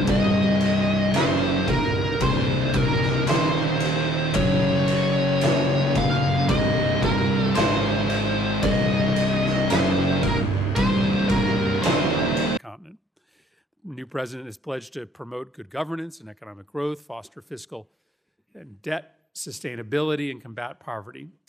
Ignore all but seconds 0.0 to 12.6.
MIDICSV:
0, 0, Header, 1, 5, 480
1, 0, Start_track
1, 0, Tempo, 1069519
1, 37, Time_signature, 4, 2, 24, 8
1, 5643, End_track
2, 0, Start_track
2, 0, Title_t, "Lead electric guitar"
2, 0, Program_c, 0, 29
2, 45, Note_on_c, 0, 75, 95
2, 521, Note_on_c, 0, 72, 90
2, 534, Note_off_c, 0, 75, 0
2, 759, Note_off_c, 0, 72, 0
2, 761, Note_on_c, 0, 70, 81
2, 1000, Note_off_c, 0, 70, 0
2, 1002, Note_on_c, 0, 72, 103
2, 1243, Note_off_c, 0, 72, 0
2, 1244, Note_on_c, 0, 70, 93
2, 1473, Note_off_c, 0, 70, 0
2, 1474, Note_on_c, 0, 72, 97
2, 1949, Note_off_c, 0, 72, 0
2, 1950, Note_on_c, 0, 73, 101
2, 2681, Note_on_c, 0, 77, 93
2, 2694, Note_off_c, 0, 73, 0
2, 2913, Note_off_c, 0, 77, 0
2, 2915, Note_on_c, 0, 75, 103
2, 3138, Note_off_c, 0, 75, 0
2, 3153, Note_on_c, 0, 70, 93
2, 3333, Note_off_c, 0, 70, 0
2, 3333, Note_on_c, 0, 69, 93
2, 3389, Note_off_c, 0, 69, 0
2, 3390, Note_on_c, 0, 72, 84
2, 3871, Note_on_c, 0, 75, 98
2, 3887, Note_off_c, 0, 72, 0
2, 4354, Note_on_c, 0, 72, 90
2, 4367, Note_off_c, 0, 75, 0
2, 4589, Note_off_c, 0, 72, 0
2, 4591, Note_on_c, 0, 70, 79
2, 4656, Note_off_c, 0, 70, 0
2, 4826, Note_on_c, 0, 72, 94
2, 5065, Note_off_c, 0, 72, 0
2, 5066, Note_on_c, 0, 70, 92
2, 5307, Note_off_c, 0, 70, 0
2, 5309, Note_on_c, 0, 72, 96
2, 5643, Note_off_c, 0, 72, 0
2, 5643, End_track
3, 0, Start_track
3, 0, Title_t, "Distorted electric guitar"
3, 0, Program_c, 1, 30
3, 34, Note_on_c, 1, 36, 86
3, 38, Note_on_c, 1, 43, 85
3, 40, Note_on_c, 1, 48, 88
3, 507, Note_off_c, 1, 36, 0
3, 509, Note_off_c, 1, 43, 0
3, 510, Note_off_c, 1, 48, 0
3, 514, Note_on_c, 1, 42, 87
3, 517, Note_on_c, 1, 49, 85
3, 520, Note_on_c, 1, 54, 93
3, 747, Note_off_c, 1, 42, 0
3, 748, Note_off_c, 1, 49, 0
3, 750, Note_off_c, 1, 54, 0
3, 756, Note_on_c, 1, 36, 60
3, 759, Note_on_c, 1, 43, 74
3, 947, Note_off_c, 1, 36, 0
3, 949, Note_off_c, 1, 43, 0
3, 988, Note_on_c, 1, 36, 81
3, 993, Note_on_c, 1, 43, 92
3, 994, Note_on_c, 1, 48, 87
3, 1464, Note_off_c, 1, 36, 0
3, 1466, Note_off_c, 1, 43, 0
3, 1467, Note_off_c, 1, 48, 0
3, 1474, Note_on_c, 1, 39, 85
3, 1480, Note_on_c, 1, 46, 97
3, 1482, Note_on_c, 1, 51, 106
3, 1947, Note_off_c, 1, 39, 0
3, 1950, Note_off_c, 1, 46, 0
3, 1951, Note_off_c, 1, 51, 0
3, 1952, Note_on_c, 1, 42, 83
3, 1957, Note_on_c, 1, 49, 97
3, 1958, Note_on_c, 1, 54, 82
3, 2906, Note_off_c, 1, 42, 0
3, 2908, Note_off_c, 1, 49, 0
3, 2909, Note_off_c, 1, 54, 0
3, 2911, Note_on_c, 1, 36, 94
3, 2914, Note_on_c, 1, 43, 103
3, 2918, Note_on_c, 1, 48, 95
3, 3385, Note_off_c, 1, 36, 0
3, 3387, Note_off_c, 1, 43, 0
3, 3389, Note_off_c, 1, 48, 0
3, 3392, Note_on_c, 1, 44, 100
3, 3392, Note_on_c, 1, 51, 111
3, 3396, Note_on_c, 1, 56, 106
3, 3866, Note_off_c, 1, 44, 0
3, 3866, Note_off_c, 1, 51, 0
3, 3868, Note_off_c, 1, 56, 0
3, 3873, Note_on_c, 1, 36, 83
3, 3878, Note_on_c, 1, 43, 100
3, 3880, Note_on_c, 1, 48, 96
3, 4346, Note_off_c, 1, 36, 0
3, 4349, Note_off_c, 1, 43, 0
3, 4350, Note_off_c, 1, 48, 0
3, 4351, Note_on_c, 1, 42, 90
3, 4354, Note_on_c, 1, 49, 86
3, 4357, Note_on_c, 1, 54, 104
3, 4585, Note_off_c, 1, 42, 0
3, 4587, Note_off_c, 1, 49, 0
3, 4588, Note_off_c, 1, 54, 0
3, 4590, Note_on_c, 1, 36, 67
3, 4593, Note_on_c, 1, 43, 67
3, 4784, Note_off_c, 1, 36, 0
3, 4785, Note_off_c, 1, 43, 0
3, 4831, Note_on_c, 1, 36, 81
3, 4835, Note_on_c, 1, 43, 102
3, 4837, Note_on_c, 1, 48, 108
3, 5305, Note_off_c, 1, 36, 0
3, 5307, Note_off_c, 1, 43, 0
3, 5308, Note_off_c, 1, 48, 0
3, 5310, Note_on_c, 1, 39, 92
3, 5312, Note_on_c, 1, 46, 99
3, 5316, Note_on_c, 1, 51, 105
3, 5643, Note_off_c, 1, 39, 0
3, 5643, Note_off_c, 1, 46, 0
3, 5643, Note_off_c, 1, 51, 0
3, 5643, End_track
4, 0, Start_track
4, 0, Title_t, "Fingered electric bass"
4, 0, Program_c, 2, 33
4, 33, Note_on_c, 2, 24, 96
4, 496, Note_off_c, 2, 24, 0
4, 515, Note_on_c, 2, 30, 93
4, 738, Note_off_c, 2, 30, 0
4, 755, Note_on_c, 2, 24, 83
4, 978, Note_off_c, 2, 24, 0
4, 990, Note_on_c, 2, 24, 77
4, 1454, Note_off_c, 2, 24, 0
4, 1469, Note_on_c, 2, 27, 94
4, 1933, Note_off_c, 2, 27, 0
4, 1950, Note_on_c, 2, 30, 98
4, 2894, Note_off_c, 2, 30, 0
4, 2914, Note_on_c, 2, 24, 78
4, 3376, Note_off_c, 2, 24, 0
4, 3391, Note_on_c, 2, 32, 92
4, 3855, Note_off_c, 2, 32, 0
4, 3872, Note_on_c, 2, 24, 95
4, 4335, Note_off_c, 2, 24, 0
4, 4356, Note_on_c, 2, 30, 90
4, 4578, Note_off_c, 2, 30, 0
4, 4593, Note_on_c, 2, 24, 82
4, 4817, Note_off_c, 2, 24, 0
4, 4832, Note_on_c, 2, 24, 89
4, 5295, Note_off_c, 2, 24, 0
4, 5308, Note_on_c, 2, 27, 93
4, 5643, Note_off_c, 2, 27, 0
4, 5643, End_track
5, 0, Start_track
5, 0, Title_t, "Drums"
5, 33, Note_on_c, 9, 51, 89
5, 34, Note_on_c, 9, 36, 116
5, 77, Note_off_c, 9, 51, 0
5, 79, Note_off_c, 9, 36, 0
5, 272, Note_on_c, 9, 51, 65
5, 317, Note_off_c, 9, 51, 0
5, 511, Note_on_c, 9, 51, 86
5, 522, Note_on_c, 9, 38, 101
5, 556, Note_off_c, 9, 51, 0
5, 566, Note_off_c, 9, 38, 0
5, 753, Note_on_c, 9, 36, 90
5, 754, Note_on_c, 9, 51, 67
5, 798, Note_off_c, 9, 36, 0
5, 799, Note_off_c, 9, 51, 0
5, 990, Note_on_c, 9, 51, 92
5, 992, Note_on_c, 9, 36, 96
5, 1035, Note_off_c, 9, 51, 0
5, 1037, Note_off_c, 9, 36, 0
5, 1228, Note_on_c, 9, 51, 69
5, 1231, Note_on_c, 9, 36, 90
5, 1273, Note_off_c, 9, 51, 0
5, 1276, Note_off_c, 9, 36, 0
5, 1360, Note_on_c, 9, 38, 30
5, 1405, Note_off_c, 9, 38, 0
5, 1468, Note_on_c, 9, 51, 89
5, 1479, Note_on_c, 9, 38, 109
5, 1513, Note_off_c, 9, 51, 0
5, 1523, Note_off_c, 9, 38, 0
5, 1707, Note_on_c, 9, 51, 70
5, 1752, Note_off_c, 9, 51, 0
5, 1947, Note_on_c, 9, 51, 100
5, 1951, Note_on_c, 9, 36, 117
5, 1992, Note_off_c, 9, 51, 0
5, 1996, Note_off_c, 9, 36, 0
5, 2189, Note_on_c, 9, 51, 68
5, 2234, Note_off_c, 9, 51, 0
5, 2430, Note_on_c, 9, 51, 88
5, 2440, Note_on_c, 9, 38, 107
5, 2475, Note_off_c, 9, 51, 0
5, 2485, Note_off_c, 9, 38, 0
5, 2672, Note_on_c, 9, 51, 74
5, 2673, Note_on_c, 9, 36, 85
5, 2717, Note_off_c, 9, 51, 0
5, 2718, Note_off_c, 9, 36, 0
5, 2912, Note_on_c, 9, 51, 83
5, 2913, Note_on_c, 9, 36, 106
5, 2957, Note_off_c, 9, 51, 0
5, 2958, Note_off_c, 9, 36, 0
5, 3153, Note_on_c, 9, 36, 80
5, 3153, Note_on_c, 9, 51, 65
5, 3198, Note_off_c, 9, 36, 0
5, 3198, Note_off_c, 9, 51, 0
5, 3389, Note_on_c, 9, 51, 89
5, 3400, Note_on_c, 9, 38, 114
5, 3434, Note_off_c, 9, 51, 0
5, 3445, Note_off_c, 9, 38, 0
5, 3634, Note_on_c, 9, 51, 60
5, 3679, Note_off_c, 9, 51, 0
5, 3872, Note_on_c, 9, 51, 97
5, 3873, Note_on_c, 9, 36, 120
5, 3916, Note_off_c, 9, 51, 0
5, 3918, Note_off_c, 9, 36, 0
5, 4112, Note_on_c, 9, 51, 66
5, 4157, Note_off_c, 9, 51, 0
5, 4246, Note_on_c, 9, 38, 32
5, 4291, Note_off_c, 9, 38, 0
5, 4354, Note_on_c, 9, 51, 94
5, 4364, Note_on_c, 9, 38, 112
5, 4399, Note_off_c, 9, 51, 0
5, 4409, Note_off_c, 9, 38, 0
5, 4591, Note_on_c, 9, 51, 69
5, 4592, Note_on_c, 9, 36, 83
5, 4636, Note_off_c, 9, 51, 0
5, 4637, Note_off_c, 9, 36, 0
5, 4830, Note_on_c, 9, 51, 80
5, 4832, Note_on_c, 9, 36, 102
5, 4875, Note_off_c, 9, 51, 0
5, 4877, Note_off_c, 9, 36, 0
5, 5069, Note_on_c, 9, 51, 70
5, 5071, Note_on_c, 9, 36, 89
5, 5114, Note_off_c, 9, 51, 0
5, 5116, Note_off_c, 9, 36, 0
5, 5311, Note_on_c, 9, 51, 94
5, 5322, Note_on_c, 9, 38, 124
5, 5356, Note_off_c, 9, 51, 0
5, 5367, Note_off_c, 9, 38, 0
5, 5551, Note_on_c, 9, 51, 64
5, 5596, Note_off_c, 9, 51, 0
5, 5643, End_track
0, 0, End_of_file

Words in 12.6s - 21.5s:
continent. The new president is pledged to promote good governance and economic growth, foster fiscal and debt sustainability, and combat poverty,